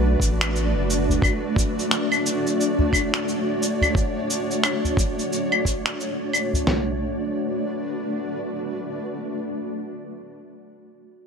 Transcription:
Already playing: analog synth bass B1, ambient pad A3 D4 F#4 B4 D5, singing bowl F#4
0.20 analog synth bass A1, kick, shaker
0.41 finger snap, claves, shaker
0.56 shaker
0.75 analog synth bass F#1
0.90 shaker
1.09 udu, shaker
1.22 ambient pad C#5, kick, claves, shaker
1.56 kick, shaker
1.79 shaker
1.91 finger snap, shaker
2.12 claves, shaker
2.26 shaker
2.47 shaker
2.61 shaker
2.79 udu
2.93 kick, claves, shaker
3.14 finger snap, shaker
3.28 shaker
3.63 shaker
3.81 udu, claves, shaker
3.95 kick, shaker
4.30 shaker
4.51 shaker
4.64 finger snap, claves, shaker
4.85 udu, shaker
4.97 kick, shaker
5.19 shaker
5.33 shaker
5.52 claves
5.65 kick, shaker
5.86 finger snap, shaker
6.00 shaker
6.33 claves, shaker
6.53 udu, shaker
6.66 ambient pad A3 D4 F#4 B4 D5, snare, floor tom

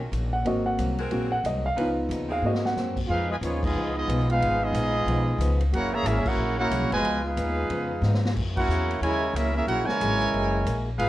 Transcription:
Already playing: upright bass B1, grand piano F3 F#3 C#4
0.12 upright bass A#1, steel-string acoustic guitar D#3 A#3 C#4 F#4, hi-hat pedal, ride
0.33 grand piano F#5
0.45 upright bass G#1, steel-string acoustic guitar G#2 F#3 A#3 C4, grand piano A#3 C4 F#4 D#5, ride
0.66 grand piano F#5
0.78 upright bass C2, steel-string acoustic guitar G#2 F#3 A#3 C4, hi-hat pedal, ride
0.98 saxophone section G#3 C4 F#4 A#4, ride
1.11 upright bass A#1, steel-string acoustic guitar G#2 F#3 A#3 C4, grand piano A#3 C4 F#4, ride
1.32 grand piano F#5
1.44 upright bass C2, steel-string acoustic guitar G#2 F#3 A#3 C4, grand piano D#5, hi-hat pedal, ride
1.66 grand piano F5
1.75 upright bass C#2, steel-string acoustic guitar C#3 F3 B3 D#4, saxophone section F3 C#4 D#4 B4, grand piano B3 D#4 F4, ride
2.09 upright bass D#2, steel-string acoustic guitar C#3 F3 B3 D#4, hi-hat pedal, ride
2.27 saxophone section G#3 C4 F#4 G#4
2.32 grand piano F5
2.42 upright bass G#2, steel-string acoustic guitar G#2 F#3 A#3 C4, grand piano A#3 C4
2.46 grand piano F#4 D#5
2.55 snare
2.65 grand piano F#5, snare
2.76 upright bass F#2, steel-string acoustic guitar G#2 F#3 A#3 C4, snare, hi-hat pedal
2.97 kick, crash
3.08 upright bass F2, steel-string acoustic guitar C#3 F3 B3, trombone section G#3 B3 F4, trumpet section D#4 G#4 B4 F5
3.12 steel-string acoustic guitar D#4
3.28 trombone section B2 F3 G#3, trumpet section F4 B4 D#5 G#5
3.41 upright bass D#2, steel-string acoustic guitar C#3 F3 B3 D#4, trombone section F3 G#3 C#4, trumpet section B3 F4 G#4 C#5, hi-hat pedal, ride
3.63 trombone section G#3 B3 D#4, trumpet section B3 F4 G#4 D#5, kick, crash
3.74 upright bass C#2, steel-string acoustic guitar C#3 F3 B3 D#4
3.94 trombone section G#3 B3 D#4, trumpet section B3 F4 G#4 D#5
4.08 upright bass B1, steel-string acoustic guitar C#3 F3 B3 D#4, hi-hat pedal, ride
4.29 trombone section G#3 B3 F4, trumpet section D#4 G#4 B4 F5, ride
4.40 upright bass G#1, steel-string acoustic guitar C#3 F3 B3 D#4, ride
4.59 trombone section G#3 B3 D#4
4.64 trumpet section B3 F4 G#4 D#5
4.73 upright bass A#1, steel-string acoustic guitar C#3 F3 B3 D#4, hi-hat pedal, ride
5.06 upright bass B1, steel-string acoustic guitar C#3 F3 B3 D#4, ride
5.38 upright bass C#2, steel-string acoustic guitar C#3 F3 B3 D#4, hi-hat pedal, ride
5.60 ride
5.71 upright bass F#1, steel-string acoustic guitar F#3 A#3 E4 G#4, trombone section A#3 C#4 F#4, trumpet section E4 A#4 C#5 F#5, ride
5.93 trombone section C#3 E3 A#3, trumpet section G#4 C#5 E5 A#5
6.03 upright bass G#1, steel-string acoustic guitar F#3 A#3 E4 G#4, trombone section A#3 C#4 E4, trumpet section C#4 G#4 A#4 E5, hi-hat pedal, ride
6.26 trombone section A#3 C#4 F#4, trumpet section E4 A#4 C#5 F#5, muted upright bass stroke, kick, crash
6.36 upright bass A#1, steel-string acoustic guitar F#3 A#3 E4 G#4
6.59 trombone section A#3 C#4 F#4, trumpet section E4 A#4 C#5 F#5
6.71 upright bass C2, steel-string acoustic guitar F#3 A#3 E4 G#4, hi-hat pedal, ride
6.81 upright bass A#1
6.92 upright bass F#1, trombone section B2 F3 G#3, trumpet section F4 B4 D#5 G#5, ride
7.03 upright bass C#2, steel-string acoustic guitar C#3 F3 B3 D#4, ride
7.25 trombone section G#3 B3 F4, trumpet section D#4 G#4 B4 F5
7.37 upright bass D#2, steel-string acoustic guitar C#3 F3 B3 D#4, hi-hat pedal, ride
7.70 upright bass F2, steel-string acoustic guitar C#3 F3 B3 D#4, ride
8.02 upright bass G#2, steel-string acoustic guitar C#3 F3 B3 D#4, snare, hi-hat pedal
8.14 snare
8.25 snare
8.36 upright bass F#2, steel-string acoustic guitar F#3 A#3 E4 G#4, kick, crash
8.55 trombone section A#3 C#4 F#4, trumpet section E4 A#4 C#5 F#5, kick, crash
8.68 upright bass E2, steel-string acoustic guitar F#3 A#3 E4 G#4, hi-hat pedal
8.91 ride
9.01 upright bass D#2, trombone section C#3 G#3 E4, steel-string acoustic guitar F#3 A#3, trumpet section E4 A#4 C#5 G#5, ride
9.05 steel-string acoustic guitar E4 G#4
9.33 upright bass C#2, steel-string acoustic guitar F#3 A#3, trombone section A#3 C#4 E4, trumpet section C#4 G#4 A#4 E5, hi-hat pedal, ride
9.37 steel-string acoustic guitar E4 G#4
9.54 trombone section A#3 C#4 E4, trumpet section C#4 G#4 A#4 E5
9.67 upright bass A#1, steel-string acoustic guitar F#3 A#3 E4, trombone section A#3 C#4 F#4, trumpet section E4 A#4 C#5 F#5, ride
9.71 steel-string acoustic guitar G#4
9.86 trombone section C#3 E3 G#3, trumpet section E4 A#4 C#5 G#5, muted upright bass stroke, snare
10.01 upright bass G#1, steel-string acoustic guitar F#3 A#3 E4 G#4, hi-hat pedal, ride
10.22 ride
10.33 upright bass F#1, steel-string acoustic guitar F#3 A#3 E4, ride
10.37 steel-string acoustic guitar G#4
10.65 upright bass A#1, steel-string acoustic guitar F#3 A#3 E4 G#4, hi-hat pedal, ride
10.98 upright bass G#1, steel-string acoustic guitar C#3 B3 D#4, trombone section G#3 B3 F4, trumpet section D#4 G#4 B4 F5, ride

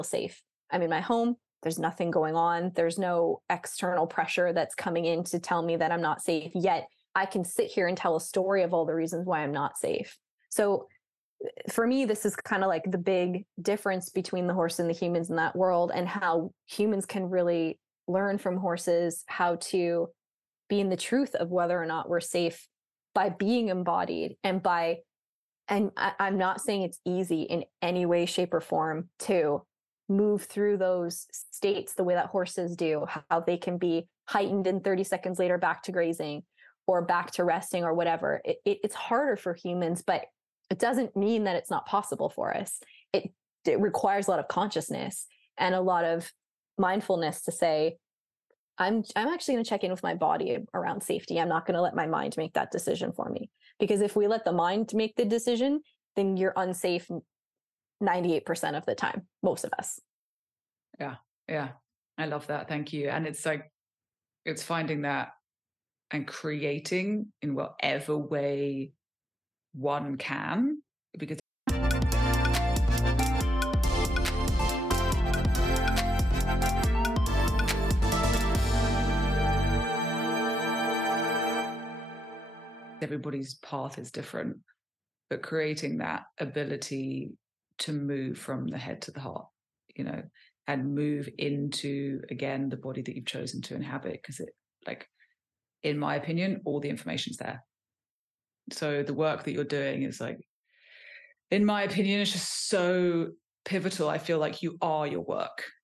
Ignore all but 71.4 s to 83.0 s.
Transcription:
71.67 analog synth bass A#1, ambient pad C3 D4, synth keys C4 A#4 A5, supersaw synth C4 F4 A#4 D5 A5, digital synth lead A5, kick, closed hi-hat
71.71 synth keys D5
71.91 closed hi-hat, high woodblock
72.02 kick
72.12 analog synth bass A#1, supersaw synth C4 F4 A#4 D5 A5, digital synth lead A5, closed hi-hat
72.34 closed hi-hat
72.45 high woodblock
72.55 soft synth lead F5, clap, closed hi-hat
72.76 kick, closed hi-hat
72.88 analog synth bass A#1, supersaw synth C4 F4 A#4 D5 A5, digital synth lead A5
72.98 closed hi-hat
73.18 synth keys C4 A4 A#4 F5, soft synth lead G5, closed hi-hat
73.23 closed hi-hat
73.26 closed hi-hat
73.38 ambient pad D3 C4 F4, synth keys C4 F4 A4 D5, soft synth lead C6, kick, closed hi-hat
73.62 closed hi-hat, high woodblock
73.74 kick
73.83 analog synth bass D1, supersaw synth C4 F4 A4 D5 C6, digital synth lead C6, closed hi-hat
74.05 kick, closed hi-hat
74.16 high woodblock
74.26 clap, closed hi-hat
74.48 analog synth bass D1, supersaw synth C4 F4 A4 D5 C6, digital synth lead C6, kick, closed hi-hat
74.59 analog synth bass D1, supersaw synth C4 F4 A4 D5 C6, soft synth lead A5, digital synth lead C6
74.69 soft synth lead A5, closed hi-hat
74.90 analog synth bass F1, synth keys A3 F4 G4 F5, ambient pad A3 G4, supersaw synth C4 F4 A4 E5 G5, digital synth lead G5, soft synth lead C6, closed hi-hat
74.95 closed hi-hat
74.98 closed hi-hat
75.10 analog synth bass F1, synth keys A3 F4 G4, supersaw synth C4 F4 A4 E5 G5, digital synth lead G5, kick, closed hi-hat
75.14 synth keys E5
75.34 closed hi-hat, high woodblock
75.45 kick
75.55 analog synth bass F1, supersaw synth C4 F4 A4 E5 G5, digital synth lead G5, closed hi-hat
75.76 closed hi-hat
75.88 high woodblock
75.98 soft synth lead F5, clap, closed hi-hat
76.19 kick, closed hi-hat
76.31 analog synth bass F1, supersaw synth C4 F4 A4 E5 G5, digital synth lead G5
76.40 closed hi-hat
76.61 synth keys A3 F4 G4 F5, soft synth lead G5, closed hi-hat
76.66 closed hi-hat
76.69 closed hi-hat
76.82 synth keys A#3 G4 A4, ambient pad A#3 A4, kick, closed hi-hat
76.86 synth keys E5
76.95 soft synth lead A#5
77.05 closed hi-hat, high woodblock
77.16 soft synth lead C6, kick
77.26 analog synth bass G1, supersaw synth A#3 E4 A4 D5 A5, digital synth lead A5, closed hi-hat
77.48 kick, closed hi-hat
77.59 high woodblock
77.69 clap, closed hi-hat
77.91 kick, closed hi-hat
78.02 analog synth bass G1, supersaw synth A#3 E4 A4 D5 A5, digital synth lead A5
78.12 analog synth bass G1, supersaw synth A#3 E4 A4 D5 E5, digital synth lead E5, closed hi-hat
78.23 analog synth bass G1, supersaw synth A#3 E4 A4 D5 E5, digital synth lead E5
78.33 analog synth bass G1, synth keys A#3 G4 A4 E5, supersaw synth A#3 E4 A4 D5 A5, digital synth lead A5, closed hi-hat
78.37 closed hi-hat
78.41 closed hi-hat
78.52 analog synth bass G1, ambient pad E3 A#3 A4, synth keys A#3 G4, supersaw synth A#3 E4 A4 D5 G5, digital synth lead G5, kick, crash
78.56 synth keys A4 E5

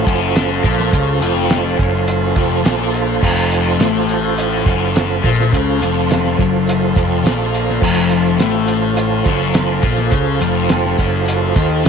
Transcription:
Already playing: tonewheel organ F4 A4 C5
0.05 picked electric bass F#1, distorted electric guitar F#2 F#3, kick, closed hi-hat, tambourine
0.35 snare, closed hi-hat, tambourine
0.63 picked electric bass A#1, distorted electric guitar A#2 A#3, kick, closed hi-hat
0.79 snare, tambourine
0.91 picked electric bass C#2, distorted electric guitar C#3 C#4, kick, closed hi-hat, tambourine
1.21 picked electric bass F1, distorted electric guitar F2 F3, closed hi-hat
1.35 tambourine
1.50 snare, closed hi-hat, tambourine
1.65 tambourine
1.78 picked electric bass F#1, distorted electric guitar F#2 F#3, kick, closed hi-hat, tambourine
2.07 closed hi-hat, tambourine
2.36 picked electric bass F1, distorted electric guitar F2 F3, kick, closed hi-hat, tambourine
2.50 tambourine
2.64 picked electric bass A#1, distorted electric guitar A#2 A#3, snare, closed hi-hat, tambourine
2.79 tambourine
2.94 closed hi-hat, tambourine
3.22 picked electric bass F1, distorted electric guitar F2 F3, kick, crash
3.37 tambourine
3.51 closed hi-hat, tambourine
3.80 picked electric bass A1, distorted electric guitar A2 A3, snare, closed hi-hat, tambourine
4.08 closed hi-hat, tambourine
4.23 tambourine
4.37 closed hi-hat, tambourine
4.65 picked electric bass F#1, distorted electric guitar F#2 F#3, kick, closed hi-hat
4.94 snare, closed hi-hat, tambourine
5.09 tambourine
5.22 picked electric bass A#1, distorted electric guitar A#2 A#3, kick, closed hi-hat
5.37 snare, tambourine
5.53 picked electric bass C#2, distorted electric guitar C#3 C#4, kick, closed hi-hat
5.66 tambourine
5.80 picked electric bass F1, distorted electric guitar F2 F3, closed hi-hat, tambourine
6.09 snare, closed hi-hat, tambourine
6.26 snare
6.38 picked electric bass F#1, distorted electric guitar F#2 F#3, kick, closed hi-hat, tambourine
6.52 tambourine
6.67 closed hi-hat, tambourine
6.95 picked electric bass F1, distorted electric guitar F2 F3, kick, closed hi-hat, tambourine
7.24 picked electric bass A#1, distorted electric guitar A#2 A#3, snare, closed hi-hat, tambourine
7.38 tambourine
7.54 closed hi-hat
7.66 snare, tambourine
7.82 picked electric bass F1, distorted electric guitar F2 F3, kick, crash
7.95 tambourine
8.09 closed hi-hat, tambourine
8.38 picked electric bass A1, distorted electric guitar A2 A3, snare, closed hi-hat, tambourine
8.66 closed hi-hat, tambourine
8.81 tambourine
8.95 closed hi-hat, tambourine
9.24 picked electric bass F#1, distorted electric guitar F#2 F#3, kick, closed hi-hat, tambourine
9.52 snare, closed hi-hat, tambourine
9.67 tambourine
9.82 picked electric bass A#1, distorted electric guitar A#2 A#3, kick, closed hi-hat
9.96 snare, tambourine
10.11 picked electric bass C#2, distorted electric guitar C#3 C#4, kick, closed hi-hat, tambourine
10.26 tambourine
10.39 picked electric bass F1, distorted electric guitar F2 F3, closed hi-hat, tambourine
10.55 tambourine
10.69 snare, closed hi-hat, tambourine
10.86 snare
10.97 picked electric bass F#1, distorted electric guitar F#2 F#3, kick, closed hi-hat, tambourine
11.11 tambourine
11.25 closed hi-hat, tambourine
11.40 tambourine
11.54 picked electric bass D#2, distorted electric guitar D#3 D#4, kick, closed hi-hat, tambourine
11.69 tambourine
11.83 picked electric bass C#2, distorted electric guitar C#3 C#4, closed hi-hat, tambourine

